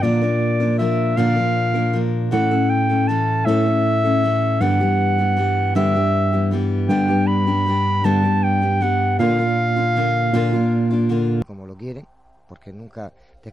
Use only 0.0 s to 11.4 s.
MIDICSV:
0, 0, Header, 1, 4, 480
1, 0, Start_track
1, 0, Tempo, 763359
1, 19, Time_signature, 6, 3, 24, 8
1, 7183, End_track
2, 0, Start_track
2, 0, Title_t, "Clarinet"
2, 0, Program_c, 0, 71
2, 16, Note_on_c, 0, 74, 81
2, 490, Note_off_c, 0, 74, 0
2, 493, Note_on_c, 0, 76, 79
2, 734, Note_on_c, 0, 77, 101
2, 743, Note_off_c, 0, 76, 0
2, 1277, Note_off_c, 0, 77, 0
2, 1458, Note_on_c, 0, 78, 89
2, 1695, Note_on_c, 0, 79, 91
2, 1704, Note_off_c, 0, 78, 0
2, 1933, Note_on_c, 0, 81, 82
2, 1942, Note_off_c, 0, 79, 0
2, 2173, Note_on_c, 0, 76, 106
2, 2182, Note_off_c, 0, 81, 0
2, 2901, Note_on_c, 0, 78, 97
2, 2910, Note_off_c, 0, 76, 0
2, 3618, Note_off_c, 0, 78, 0
2, 3622, Note_on_c, 0, 76, 101
2, 4136, Note_off_c, 0, 76, 0
2, 4331, Note_on_c, 0, 79, 88
2, 4572, Note_on_c, 0, 83, 106
2, 4582, Note_off_c, 0, 79, 0
2, 5061, Note_on_c, 0, 81, 106
2, 5070, Note_off_c, 0, 83, 0
2, 5303, Note_on_c, 0, 79, 89
2, 5312, Note_off_c, 0, 81, 0
2, 5548, Note_on_c, 0, 78, 99
2, 5558, Note_off_c, 0, 79, 0
2, 5777, Note_off_c, 0, 78, 0
2, 5781, Note_on_c, 0, 77, 97
2, 6955, Note_off_c, 0, 77, 0
2, 7183, End_track
3, 0, Start_track
3, 0, Title_t, "Steel-string acoustic guitar"
3, 0, Program_c, 1, 25
3, 19, Note_on_c, 1, 46, 65
3, 19, Note_on_c, 1, 50, 62
3, 23, Note_on_c, 1, 53, 61
3, 24, Note_on_c, 1, 58, 68
3, 28, Note_on_c, 1, 62, 71
3, 28, Note_on_c, 1, 70, 75
3, 127, Note_off_c, 1, 70, 0
3, 134, Note_off_c, 1, 62, 0
3, 135, Note_on_c, 1, 70, 58
3, 139, Note_off_c, 1, 46, 0
3, 139, Note_off_c, 1, 50, 0
3, 139, Note_off_c, 1, 58, 0
3, 141, Note_off_c, 1, 53, 0
3, 142, Note_on_c, 1, 62, 51
3, 146, Note_on_c, 1, 58, 43
3, 151, Note_on_c, 1, 53, 39
3, 369, Note_off_c, 1, 70, 0
3, 376, Note_off_c, 1, 62, 0
3, 376, Note_on_c, 1, 70, 53
3, 381, Note_off_c, 1, 58, 0
3, 383, Note_on_c, 1, 62, 50
3, 385, Note_off_c, 1, 53, 0
3, 388, Note_on_c, 1, 58, 41
3, 395, Note_on_c, 1, 53, 42
3, 490, Note_off_c, 1, 53, 0
3, 495, Note_off_c, 1, 58, 0
3, 498, Note_off_c, 1, 70, 0
3, 498, Note_on_c, 1, 53, 61
3, 501, Note_off_c, 1, 62, 0
3, 503, Note_on_c, 1, 58, 59
3, 508, Note_on_c, 1, 62, 65
3, 513, Note_on_c, 1, 70, 67
3, 736, Note_off_c, 1, 53, 0
3, 738, Note_off_c, 1, 58, 0
3, 738, Note_on_c, 1, 46, 78
3, 740, Note_off_c, 1, 62, 0
3, 744, Note_off_c, 1, 70, 0
3, 744, Note_on_c, 1, 50, 76
3, 744, Note_on_c, 1, 53, 72
3, 745, Note_on_c, 1, 58, 73
3, 748, Note_on_c, 1, 62, 89
3, 752, Note_on_c, 1, 70, 82
3, 850, Note_off_c, 1, 70, 0
3, 857, Note_off_c, 1, 62, 0
3, 857, Note_on_c, 1, 70, 53
3, 859, Note_off_c, 1, 46, 0
3, 861, Note_off_c, 1, 50, 0
3, 862, Note_off_c, 1, 53, 0
3, 862, Note_off_c, 1, 58, 0
3, 864, Note_on_c, 1, 62, 42
3, 872, Note_on_c, 1, 58, 46
3, 877, Note_on_c, 1, 53, 40
3, 1086, Note_off_c, 1, 70, 0
3, 1093, Note_off_c, 1, 62, 0
3, 1093, Note_on_c, 1, 70, 55
3, 1097, Note_off_c, 1, 58, 0
3, 1101, Note_on_c, 1, 62, 52
3, 1103, Note_off_c, 1, 53, 0
3, 1104, Note_on_c, 1, 58, 50
3, 1110, Note_on_c, 1, 53, 46
3, 1208, Note_off_c, 1, 53, 0
3, 1214, Note_off_c, 1, 58, 0
3, 1216, Note_off_c, 1, 70, 0
3, 1216, Note_on_c, 1, 53, 58
3, 1220, Note_off_c, 1, 62, 0
3, 1221, Note_on_c, 1, 58, 54
3, 1229, Note_on_c, 1, 62, 55
3, 1234, Note_on_c, 1, 70, 60
3, 1453, Note_on_c, 1, 45, 63
3, 1456, Note_off_c, 1, 53, 0
3, 1458, Note_off_c, 1, 58, 0
3, 1458, Note_on_c, 1, 52, 74
3, 1460, Note_on_c, 1, 57, 74
3, 1461, Note_off_c, 1, 62, 0
3, 1464, Note_on_c, 1, 61, 61
3, 1466, Note_off_c, 1, 70, 0
3, 1469, Note_on_c, 1, 69, 84
3, 1571, Note_off_c, 1, 69, 0
3, 1576, Note_off_c, 1, 45, 0
3, 1579, Note_off_c, 1, 52, 0
3, 1579, Note_on_c, 1, 69, 59
3, 1580, Note_off_c, 1, 57, 0
3, 1582, Note_off_c, 1, 61, 0
3, 1590, Note_on_c, 1, 61, 51
3, 1597, Note_on_c, 1, 57, 46
3, 1812, Note_off_c, 1, 69, 0
3, 1820, Note_on_c, 1, 69, 53
3, 1824, Note_off_c, 1, 61, 0
3, 1828, Note_off_c, 1, 57, 0
3, 1831, Note_on_c, 1, 61, 46
3, 1837, Note_on_c, 1, 57, 40
3, 1940, Note_off_c, 1, 69, 0
3, 1942, Note_off_c, 1, 57, 0
3, 1943, Note_on_c, 1, 52, 64
3, 1945, Note_off_c, 1, 61, 0
3, 1949, Note_on_c, 1, 57, 66
3, 1953, Note_on_c, 1, 61, 63
3, 1958, Note_on_c, 1, 69, 59
3, 2181, Note_off_c, 1, 52, 0
3, 2183, Note_off_c, 1, 57, 0
3, 2184, Note_on_c, 1, 45, 73
3, 2187, Note_off_c, 1, 61, 0
3, 2189, Note_off_c, 1, 69, 0
3, 2189, Note_on_c, 1, 52, 81
3, 2191, Note_on_c, 1, 57, 81
3, 2194, Note_on_c, 1, 61, 73
3, 2197, Note_on_c, 1, 69, 84
3, 2293, Note_off_c, 1, 69, 0
3, 2300, Note_on_c, 1, 69, 52
3, 2302, Note_off_c, 1, 45, 0
3, 2303, Note_off_c, 1, 61, 0
3, 2305, Note_off_c, 1, 52, 0
3, 2305, Note_off_c, 1, 57, 0
3, 2310, Note_on_c, 1, 61, 44
3, 2315, Note_on_c, 1, 57, 44
3, 2535, Note_off_c, 1, 69, 0
3, 2542, Note_on_c, 1, 69, 50
3, 2543, Note_off_c, 1, 61, 0
3, 2548, Note_off_c, 1, 57, 0
3, 2551, Note_on_c, 1, 61, 49
3, 2558, Note_on_c, 1, 57, 47
3, 2656, Note_on_c, 1, 52, 46
3, 2659, Note_off_c, 1, 57, 0
3, 2661, Note_off_c, 1, 69, 0
3, 2666, Note_off_c, 1, 61, 0
3, 2666, Note_on_c, 1, 57, 57
3, 2672, Note_on_c, 1, 61, 63
3, 2677, Note_on_c, 1, 69, 65
3, 2893, Note_off_c, 1, 52, 0
3, 2896, Note_on_c, 1, 43, 63
3, 2898, Note_on_c, 1, 50, 67
3, 2900, Note_off_c, 1, 57, 0
3, 2901, Note_on_c, 1, 52, 70
3, 2903, Note_on_c, 1, 55, 72
3, 2905, Note_off_c, 1, 61, 0
3, 2905, Note_off_c, 1, 69, 0
3, 2907, Note_on_c, 1, 59, 79
3, 2907, Note_on_c, 1, 67, 78
3, 3011, Note_off_c, 1, 67, 0
3, 3015, Note_off_c, 1, 59, 0
3, 3018, Note_off_c, 1, 43, 0
3, 3019, Note_off_c, 1, 50, 0
3, 3019, Note_on_c, 1, 67, 57
3, 3021, Note_off_c, 1, 52, 0
3, 3022, Note_off_c, 1, 55, 0
3, 3023, Note_on_c, 1, 59, 49
3, 3029, Note_on_c, 1, 55, 47
3, 3035, Note_on_c, 1, 52, 45
3, 3251, Note_off_c, 1, 67, 0
3, 3258, Note_on_c, 1, 67, 47
3, 3259, Note_off_c, 1, 59, 0
3, 3263, Note_off_c, 1, 55, 0
3, 3266, Note_on_c, 1, 59, 47
3, 3267, Note_off_c, 1, 52, 0
3, 3271, Note_on_c, 1, 55, 42
3, 3278, Note_on_c, 1, 52, 41
3, 3366, Note_off_c, 1, 52, 0
3, 3373, Note_off_c, 1, 55, 0
3, 3374, Note_on_c, 1, 52, 62
3, 3379, Note_off_c, 1, 59, 0
3, 3379, Note_off_c, 1, 67, 0
3, 3381, Note_on_c, 1, 55, 61
3, 3386, Note_on_c, 1, 59, 58
3, 3392, Note_on_c, 1, 67, 56
3, 3616, Note_on_c, 1, 43, 77
3, 3617, Note_off_c, 1, 52, 0
3, 3618, Note_off_c, 1, 55, 0
3, 3620, Note_off_c, 1, 67, 0
3, 3621, Note_off_c, 1, 59, 0
3, 3622, Note_on_c, 1, 50, 83
3, 3624, Note_on_c, 1, 52, 69
3, 3625, Note_on_c, 1, 55, 78
3, 3627, Note_on_c, 1, 67, 81
3, 3629, Note_on_c, 1, 59, 67
3, 3732, Note_off_c, 1, 67, 0
3, 3737, Note_off_c, 1, 59, 0
3, 3738, Note_off_c, 1, 43, 0
3, 3739, Note_on_c, 1, 67, 45
3, 3741, Note_off_c, 1, 50, 0
3, 3742, Note_off_c, 1, 52, 0
3, 3743, Note_off_c, 1, 55, 0
3, 3745, Note_on_c, 1, 59, 44
3, 3752, Note_on_c, 1, 55, 45
3, 3756, Note_on_c, 1, 52, 38
3, 3969, Note_off_c, 1, 67, 0
3, 3976, Note_off_c, 1, 59, 0
3, 3976, Note_on_c, 1, 67, 48
3, 3980, Note_off_c, 1, 55, 0
3, 3984, Note_on_c, 1, 59, 44
3, 3985, Note_off_c, 1, 52, 0
3, 3988, Note_on_c, 1, 55, 43
3, 3993, Note_on_c, 1, 52, 45
3, 4086, Note_off_c, 1, 52, 0
3, 4094, Note_off_c, 1, 55, 0
3, 4094, Note_on_c, 1, 52, 46
3, 4099, Note_off_c, 1, 67, 0
3, 4100, Note_off_c, 1, 59, 0
3, 4102, Note_on_c, 1, 55, 56
3, 4108, Note_on_c, 1, 59, 61
3, 4112, Note_on_c, 1, 67, 61
3, 4335, Note_off_c, 1, 55, 0
3, 4335, Note_on_c, 1, 43, 66
3, 4336, Note_off_c, 1, 59, 0
3, 4337, Note_off_c, 1, 52, 0
3, 4338, Note_off_c, 1, 67, 0
3, 4339, Note_on_c, 1, 50, 60
3, 4342, Note_on_c, 1, 55, 69
3, 4343, Note_on_c, 1, 59, 71
3, 4344, Note_on_c, 1, 62, 74
3, 4346, Note_on_c, 1, 67, 72
3, 4447, Note_off_c, 1, 67, 0
3, 4454, Note_off_c, 1, 62, 0
3, 4455, Note_on_c, 1, 67, 55
3, 4458, Note_off_c, 1, 43, 0
3, 4459, Note_off_c, 1, 59, 0
3, 4460, Note_off_c, 1, 50, 0
3, 4462, Note_off_c, 1, 55, 0
3, 4462, Note_on_c, 1, 62, 52
3, 4466, Note_on_c, 1, 59, 50
3, 4471, Note_on_c, 1, 55, 43
3, 4687, Note_off_c, 1, 67, 0
3, 4694, Note_off_c, 1, 62, 0
3, 4695, Note_on_c, 1, 67, 44
3, 4699, Note_off_c, 1, 59, 0
3, 4702, Note_on_c, 1, 62, 50
3, 4706, Note_off_c, 1, 55, 0
3, 4706, Note_on_c, 1, 59, 46
3, 4713, Note_on_c, 1, 55, 40
3, 4810, Note_off_c, 1, 55, 0
3, 4817, Note_off_c, 1, 59, 0
3, 4817, Note_on_c, 1, 55, 55
3, 4818, Note_off_c, 1, 67, 0
3, 4821, Note_off_c, 1, 62, 0
3, 4825, Note_on_c, 1, 59, 51
3, 4830, Note_on_c, 1, 62, 66
3, 4837, Note_on_c, 1, 67, 58
3, 5053, Note_off_c, 1, 55, 0
3, 5055, Note_on_c, 1, 43, 69
3, 5057, Note_off_c, 1, 59, 0
3, 5057, Note_on_c, 1, 50, 74
3, 5059, Note_off_c, 1, 62, 0
3, 5060, Note_off_c, 1, 67, 0
3, 5061, Note_on_c, 1, 55, 71
3, 5065, Note_on_c, 1, 59, 84
3, 5066, Note_on_c, 1, 62, 77
3, 5067, Note_on_c, 1, 67, 77
3, 5167, Note_off_c, 1, 67, 0
3, 5173, Note_off_c, 1, 62, 0
3, 5174, Note_on_c, 1, 67, 50
3, 5178, Note_off_c, 1, 43, 0
3, 5179, Note_off_c, 1, 50, 0
3, 5180, Note_off_c, 1, 59, 0
3, 5180, Note_on_c, 1, 62, 40
3, 5181, Note_off_c, 1, 55, 0
3, 5187, Note_on_c, 1, 59, 45
3, 5192, Note_on_c, 1, 55, 42
3, 5411, Note_off_c, 1, 67, 0
3, 5419, Note_off_c, 1, 62, 0
3, 5419, Note_on_c, 1, 67, 54
3, 5420, Note_off_c, 1, 59, 0
3, 5426, Note_off_c, 1, 55, 0
3, 5426, Note_on_c, 1, 62, 43
3, 5428, Note_on_c, 1, 59, 49
3, 5435, Note_on_c, 1, 55, 45
3, 5529, Note_off_c, 1, 55, 0
3, 5537, Note_off_c, 1, 59, 0
3, 5537, Note_on_c, 1, 55, 54
3, 5540, Note_off_c, 1, 67, 0
3, 5543, Note_off_c, 1, 62, 0
3, 5545, Note_on_c, 1, 59, 53
3, 5550, Note_on_c, 1, 62, 59
3, 5556, Note_on_c, 1, 67, 62
3, 5779, Note_off_c, 1, 55, 0
3, 5780, Note_on_c, 1, 46, 59
3, 5782, Note_off_c, 1, 62, 0
3, 5783, Note_off_c, 1, 59, 0
3, 5785, Note_on_c, 1, 50, 72
3, 5787, Note_on_c, 1, 58, 68
3, 5788, Note_off_c, 1, 67, 0
3, 5789, Note_on_c, 1, 62, 63
3, 5791, Note_on_c, 1, 65, 76
3, 5893, Note_off_c, 1, 65, 0
3, 5900, Note_off_c, 1, 46, 0
3, 5901, Note_on_c, 1, 65, 55
3, 5903, Note_off_c, 1, 50, 0
3, 5903, Note_off_c, 1, 62, 0
3, 5904, Note_off_c, 1, 58, 0
3, 5910, Note_on_c, 1, 62, 50
3, 5919, Note_on_c, 1, 58, 44
3, 6131, Note_off_c, 1, 65, 0
3, 6138, Note_on_c, 1, 65, 54
3, 6139, Note_off_c, 1, 62, 0
3, 6147, Note_on_c, 1, 62, 47
3, 6150, Note_off_c, 1, 58, 0
3, 6157, Note_on_c, 1, 58, 42
3, 6259, Note_off_c, 1, 65, 0
3, 6260, Note_off_c, 1, 58, 0
3, 6263, Note_on_c, 1, 50, 52
3, 6264, Note_off_c, 1, 62, 0
3, 6268, Note_on_c, 1, 58, 57
3, 6273, Note_on_c, 1, 62, 64
3, 6280, Note_on_c, 1, 65, 62
3, 6495, Note_off_c, 1, 50, 0
3, 6499, Note_off_c, 1, 58, 0
3, 6500, Note_off_c, 1, 62, 0
3, 6500, Note_on_c, 1, 46, 84
3, 6503, Note_on_c, 1, 50, 76
3, 6504, Note_off_c, 1, 65, 0
3, 6507, Note_on_c, 1, 58, 84
3, 6507, Note_on_c, 1, 62, 95
3, 6512, Note_on_c, 1, 65, 90
3, 6613, Note_off_c, 1, 65, 0
3, 6620, Note_off_c, 1, 46, 0
3, 6620, Note_off_c, 1, 62, 0
3, 6620, Note_on_c, 1, 65, 56
3, 6621, Note_off_c, 1, 50, 0
3, 6623, Note_off_c, 1, 58, 0
3, 6628, Note_on_c, 1, 62, 54
3, 6638, Note_on_c, 1, 58, 48
3, 6849, Note_off_c, 1, 65, 0
3, 6857, Note_on_c, 1, 65, 58
3, 6860, Note_off_c, 1, 62, 0
3, 6868, Note_on_c, 1, 62, 49
3, 6869, Note_off_c, 1, 58, 0
3, 6876, Note_on_c, 1, 58, 50
3, 6974, Note_off_c, 1, 58, 0
3, 6975, Note_on_c, 1, 50, 62
3, 6978, Note_off_c, 1, 65, 0
3, 6979, Note_off_c, 1, 62, 0
3, 6981, Note_on_c, 1, 58, 66
3, 6986, Note_on_c, 1, 62, 63
3, 6990, Note_on_c, 1, 65, 74
3, 7183, Note_off_c, 1, 50, 0
3, 7183, Note_off_c, 1, 58, 0
3, 7183, Note_off_c, 1, 62, 0
3, 7183, Note_off_c, 1, 65, 0
3, 7183, End_track
4, 0, Start_track
4, 0, Title_t, "Tine electric piano"
4, 0, Program_c, 2, 4
4, 19, Note_on_c, 2, 46, 97
4, 714, Note_off_c, 2, 46, 0
4, 741, Note_on_c, 2, 46, 90
4, 1435, Note_off_c, 2, 46, 0
4, 1462, Note_on_c, 2, 45, 94
4, 2156, Note_off_c, 2, 45, 0
4, 2181, Note_on_c, 2, 45, 107
4, 2876, Note_off_c, 2, 45, 0
4, 2896, Note_on_c, 2, 43, 105
4, 3593, Note_off_c, 2, 43, 0
4, 3619, Note_on_c, 2, 43, 97
4, 4315, Note_off_c, 2, 43, 0
4, 4335, Note_on_c, 2, 43, 103
4, 5033, Note_off_c, 2, 43, 0
4, 5060, Note_on_c, 2, 43, 98
4, 5755, Note_off_c, 2, 43, 0
4, 5781, Note_on_c, 2, 46, 111
4, 6475, Note_off_c, 2, 46, 0
4, 6495, Note_on_c, 2, 46, 86
4, 7183, Note_off_c, 2, 46, 0
4, 7183, End_track
0, 0, End_of_file